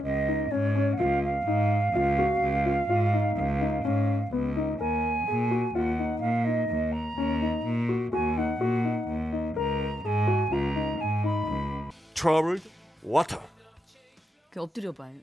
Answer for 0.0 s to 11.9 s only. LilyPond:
<<
  \new Staff \with { instrumentName = "Flute" } { \time 5/4 \key ees \minor \tempo 4 = 126 ees''4 des''8.~ des''32 ges''32 f''8 f''2~ f''8~ | f''1 r4 | aes''2 ges''4 f''8 ees''4 bes''8~ | bes''4. r8 aes''8 ges''2 r8 |
bes''4 aes''4 bes''4 aes''8 ces'''4. | }
  \new Staff \with { instrumentName = "Grand piano" } { \time 5/4 \key ees \minor r8 ees'8 des'8 des'8 f'4 ees'4 f'8 ges'8~ | ges'8 f'8 f'8 ees'4 ees'8 des'4 ces'8 ees'8 | bes'4 aes'8 ges'8 f'8 ees'4 ees'4 r8 | des'8 ees'4 ges'8 ges'8 ees'8 ges'8 ees'4 ees'8 |
bes'4 aes'8 ges'8 f'8 ees'4 ees'4 r8 | }
  \new Staff \with { instrumentName = "Cello" } { \clef bass \time 5/4 \key ees \minor des,4 aes,4 des,4 aes,4 des,4 | des,4 aes,4 des,4 aes,4 des,4 | ees,4 bes,4 ees,4 bes,4 ees,4 | ees,4 bes,4 ees,4 bes,4 ees,4 |
des,4 aes,4 des,4 aes,4 des,4 | }
>>